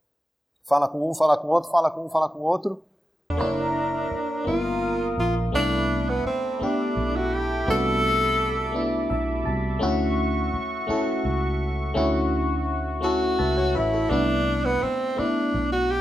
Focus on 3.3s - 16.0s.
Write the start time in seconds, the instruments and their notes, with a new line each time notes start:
Already playing: tenor saxophone D4
3.37 fingered electric bass F#1, fm electric piano A#3 D4 E4 C#5, analog synth pad A#4 E5 A#5
4.11 muted fingered electric bass stroke
4.44 fingered electric bass G1, fm electric piano A#3 B3 D#4 F4, tenor saxophone F4, analog synth pad A#4 F5 D#6
5.18 fingered electric bass A#1, tenor saxophone F4
5.52 fingered electric bass C2, fm electric piano A3 B3 D4 E4, tenor saxophone D4, analog synth pad A4 E5 B5 D6
6.09 tenor saxophone B3
6.26 tenor saxophone C4, muted fingered electric bass stroke
6.59 fm electric piano A3 B3 D4 G4, tenor saxophone D4, muted fingered electric bass stroke
6.97 fingered electric bass B1
7.16 tenor saxophone F#4
7.33 tenor saxophone G4
7.66 fingered electric bass C2, fm electric piano A3 B3 D4 F#4, tenor saxophone A4
8.72 fm electric piano A3 B3 D4 E4
9.10 fingered electric bass B1, fm electric piano E5
9.45 fingered electric bass C2, fm electric piano A5
9.79 fingered electric bass D2, fm electric piano A3 C#4 E4 F#4, analog synth pad F#4 C#6
10.54 muted fingered electric bass stroke
10.87 fm electric piano A3 C#4 E4 A4, muted fingered electric bass stroke
11.25 fingered electric bass C#2
11.94 fingered electric bass D2, fm electric piano A3 C#4 E4 F#4, analog synth pad F#4
13.01 fm electric piano A3 C#4 E4 A4, tenor saxophone F#4
13.39 fingered electric bass C#2, fm electric piano B4 E5 A5
13.57 fm electric piano F#4 C#5
13.75 fingered electric bass A1, tenor saxophone E4, fm electric piano F#4 B4 E5
13.93 fm electric piano E4 A4
14.09 fingered electric bass C2, fm electric piano A3 B3 D4 E4, tenor saxophone D4
14.65 tenor saxophone B3
14.82 tenor saxophone C4, muted fingered electric bass stroke
15.16 fm electric piano A3 B3 D4 E4, tenor saxophone D4, muted fingered electric bass stroke
15.54 fingered electric bass B1
15.72 tenor saxophone F#4
15.91 tenor saxophone G4